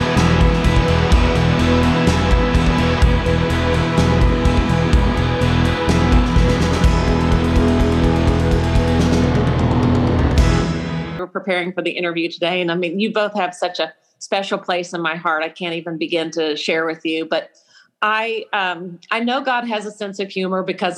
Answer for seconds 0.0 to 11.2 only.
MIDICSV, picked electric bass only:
0, 0, Header, 1, 2, 480
1, 0, Start_track
1, 0, Tempo, 476569
1, 1129, Time_signature, 4, 2, 24, 8
1, 11271, End_track
2, 0, Start_track
2, 0, Title_t, "Picked electric bass"
2, 0, Program_c, 0, 34
2, 165, Note_on_c, 0, 28, 90
2, 469, Note_off_c, 0, 28, 0
2, 654, Note_on_c, 0, 28, 95
2, 804, Note_off_c, 0, 28, 0
2, 889, Note_on_c, 0, 28, 96
2, 1040, Note_off_c, 0, 28, 0
2, 1131, Note_on_c, 0, 28, 86
2, 1281, Note_off_c, 0, 28, 0
2, 1363, Note_on_c, 0, 28, 88
2, 1515, Note_off_c, 0, 28, 0
2, 1603, Note_on_c, 0, 28, 85
2, 1907, Note_off_c, 0, 28, 0
2, 2086, Note_on_c, 0, 28, 87
2, 2388, Note_off_c, 0, 28, 0
2, 2564, Note_on_c, 0, 28, 87
2, 2716, Note_off_c, 0, 28, 0
2, 2801, Note_on_c, 0, 28, 96
2, 2954, Note_off_c, 0, 28, 0
2, 3042, Note_on_c, 0, 28, 92
2, 3195, Note_off_c, 0, 28, 0
2, 3285, Note_on_c, 0, 28, 84
2, 3436, Note_off_c, 0, 28, 0
2, 3527, Note_on_c, 0, 28, 90
2, 3829, Note_off_c, 0, 28, 0
2, 4007, Note_on_c, 0, 28, 89
2, 4309, Note_off_c, 0, 28, 0
2, 4485, Note_on_c, 0, 28, 89
2, 4636, Note_off_c, 0, 28, 0
2, 4732, Note_on_c, 0, 28, 91
2, 4881, Note_off_c, 0, 28, 0
2, 4968, Note_on_c, 0, 28, 90
2, 5118, Note_off_c, 0, 28, 0
2, 5210, Note_on_c, 0, 28, 87
2, 5360, Note_off_c, 0, 28, 0
2, 5448, Note_on_c, 0, 28, 83
2, 5750, Note_off_c, 0, 28, 0
2, 5918, Note_on_c, 0, 28, 83
2, 6223, Note_off_c, 0, 28, 0
2, 6405, Note_on_c, 0, 28, 92
2, 6556, Note_off_c, 0, 28, 0
2, 6645, Note_on_c, 0, 28, 82
2, 6797, Note_off_c, 0, 28, 0
2, 6889, Note_on_c, 0, 28, 90
2, 10348, Note_off_c, 0, 28, 0
2, 10453, Note_on_c, 0, 28, 82
2, 10651, Note_off_c, 0, 28, 0
2, 11271, End_track
0, 0, End_of_file